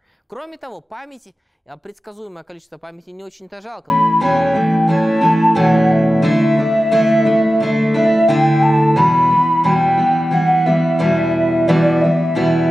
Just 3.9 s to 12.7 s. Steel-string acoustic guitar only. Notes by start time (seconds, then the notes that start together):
Already playing: E3 A3 C#4 E4
4.20 E2 B2 E3 A3 C#4 E4
4.53 E3 A3 C#4 E4
4.87 E3 A3 C#4 E4
5.21 E3 A3 C#4 E4
5.55 E2 B2 E3 A3 C#4 E4
6.22 D3 A3 D4 E4
6.57 A3 D4 E4
6.91 D3 A3 D4 E4
7.25 A3 D4 E4
7.60 D3 A3 D4 E4
7.94 A3 D4 E4
8.28 D3 A3 D4 E4
8.96 E2 B2 E3 G3 B3 E4
9.30 E3 G3 B3 E4
9.64 E2 B2 E3 G3 B3 E4
9.97 E3 G3 B3 E4
10.31 E3 G3 B3 E4
10.66 E3 G3 B3 E4
10.99 E2 B2 E3 G3 B3 E4
11.68 E2 B2 E3 G3 B3 E4
12.04 E3 G3 B3 E4
12.35 E2 B2 E3 G3 B3 E4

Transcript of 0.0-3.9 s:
Кроме того, памяти, а, предсказуемое количество памяти не очень-то жалко.